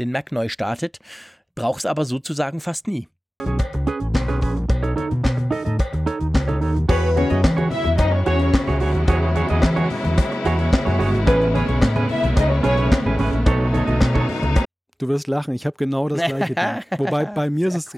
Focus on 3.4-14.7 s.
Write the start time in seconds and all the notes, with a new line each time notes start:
3.46 B1 C#4 G#4 C#5, closed hi-hat, high conga
3.59 muted clean electric guitar stroke, kick, closed hi-hat, cowbell, muted conga
3.73 C#2, muted clean electric guitar stroke, closed hi-hat
3.87 C#4 G#4 B4, closed hi-hat
4.00 A1, muted clean electric guitar stroke, closed hi-hat
4.14 B1, muted clean electric guitar stroke, kick, snare, clap, cowbell, muted conga, high conga
4.28 C#4 G#4 B4, snare, closed hi-hat, high conga, low conga
4.41 A#1 C#4 G#4 B4, kick, open hi-hat, muted conga
4.56 muted clean electric guitar stroke, closed hi-hat, low conga
4.69 B1, muted clean electric guitar stroke, kick, closed hi-hat, cowbell
4.83 D#4 A4 C#5, closed hi-hat
4.96 D#4 A4 C#5, closed hi-hat, muted conga, high conga
5.10 B2, muted clean electric guitar stroke, closed hi-hat, high conga
5.23 B2, muted clean electric guitar stroke, kick, snare, clap, cowbell
5.37 muted clean electric guitar stroke, closed hi-hat, high conga
5.51 D#4 A4 D#5, open hi-hat, muted conga, low conga
5.65 A2 D#4 A4 D#5, closed hi-hat, high conga
5.79 muted clean electric guitar stroke, kick, closed hi-hat, cowbell
5.93 D#2, muted clean electric guitar stroke, closed hi-hat
6.06 D#4 A4 C#5, closed hi-hat, muted conga
6.20 D#2, muted clean electric guitar stroke, closed hi-hat
6.34 C#2, muted clean electric guitar stroke, kick, snare, clap, cowbell, high conga
6.48 D#4 A4 C#5, closed hi-hat, high conga, low conga
6.61 D#2 D#4 A4 C#5, open hi-hat, muted conga
6.76 muted clean electric guitar stroke, closed hi-hat, low conga
6.89 E2 C#3 F#3 G#3 B3 E4 F#4 G#4 B4 C#5, kick, crash, cowbell
7.03 closed hi-hat
7.16 C#4 F#4 G#4 C#5, closed hi-hat, high conga
7.30 F#2 F#4 G#4 D#5, closed hi-hat, high conga
7.44 E3, muted clean electric guitar stroke, kick, snare, clap, cowbell, muted conga
7.57 F#4 G#4 C#5, closed hi-hat, high conga
7.71 E4 E5, muted clean electric guitar stroke, open hi-hat, low conga
7.84 E2, muted clean electric guitar stroke, closed hi-hat, high conga
7.98 F#2 D#4 D#5, muted clean electric guitar stroke, kick, closed hi-hat, cowbell, muted conga
8.12 C#4 C#5, muted clean electric guitar stroke
8.26 E2 C#4 F#4 G#4 C#5, closed hi-hat, muted conga
8.39 F#4 G#4 C#5, closed hi-hat
8.53 muted clean electric guitar stroke, kick, snare, clap, cowbell, muted conga, high conga
8.67 C#2 F#4 G#4 C#5, snare, high conga, low conga
8.80 D2 F#4 G#4 C#5, open hi-hat, muted conga
8.94 D#2, muted clean electric guitar stroke, closed hi-hat
9.07 E2 F#4 G#4 C#5, kick, closed hi-hat, cowbell, muted conga
9.35 F#4 G#4 C#5, closed hi-hat, high conga
9.48 E2 F#4 G#4 D#5, closed hi-hat, high conga
9.62 E3, kick, snare, clap, cowbell, muted conga
9.76 F#4 G#4 C#5, closed hi-hat, high conga
9.90 muted clean electric guitar stroke, open hi-hat, muted conga, low conga
10.04 E2, muted clean electric guitar stroke, closed hi-hat, high conga
10.17 muted clean electric guitar stroke, kick, closed hi-hat, cowbell, muted conga
10.32 muted clean electric guitar stroke, closed hi-hat
10.45 E2 F#4 G#4 C#5, closed hi-hat, muted conga
10.58 F#4 G#4 C#5, closed hi-hat
10.72 muted clean electric guitar stroke, kick, snare, clap, cowbell, muted conga, high conga
10.85 F#2 F#4 G#4 C#5, snare, high conga, low conga
10.99 G1 F#4 G#4 C#5, open hi-hat, muted conga
11.13 G#1, muted clean electric guitar stroke, closed hi-hat
11.26 A1 C#3 A3 B3 C#4 G#4 B4, kick, closed hi-hat, cowbell, muted conga
11.41 closed hi-hat
11.54 C#4 G#4 B4 C#5, closed hi-hat, high conga
11.68 B1 C#4 G#4 C#5, closed hi-hat, high conga
11.81 A2, muted clean electric guitar stroke, kick, snare, clap, cowbell, muted conga
11.95 C#4 G#4 B4, closed hi-hat, high conga
12.09 E4 E5, muted clean electric guitar stroke, open hi-hat, low conga
12.23 B1, muted clean electric guitar stroke, closed hi-hat, high conga
12.36 C#2 D#4 D#5, muted clean electric guitar stroke, kick, closed hi-hat, cowbell, muted conga
12.50 C#4 C#5, muted clean electric guitar stroke
12.63 B1 C#4 G#4 B4 C#5, closed hi-hat, muted conga
12.77 C#4 G#4 B4, closed hi-hat
12.92 kick, snare, clap, cowbell, muted conga, high conga
13.06 A1 C#4 G#4 B4, high conga, low conga
13.18 A1 C#4 G#4 B4, open hi-hat, muted conga
13.33 A#1, muted clean electric guitar stroke, closed hi-hat
13.46 B1 C#3 F#3 D#4 A4 C#5, kick, closed hi-hat, cowbell
13.73 D#4 A4 C#5, closed hi-hat, muted conga, high conga
13.87 B1 D#4 A4 D#5, closed hi-hat, high conga
14.01 B2, muted clean electric guitar stroke, kick, snare, clap, cowbell, muted conga
14.15 D#4 A4 C#5, kick, high conga
14.29 muted clean electric guitar stroke, open hi-hat, muted conga, low conga
14.42 C#2, muted clean electric guitar stroke, closed hi-hat, high conga
14.55 muted clean electric guitar stroke, kick, closed hi-hat, cowbell, muted conga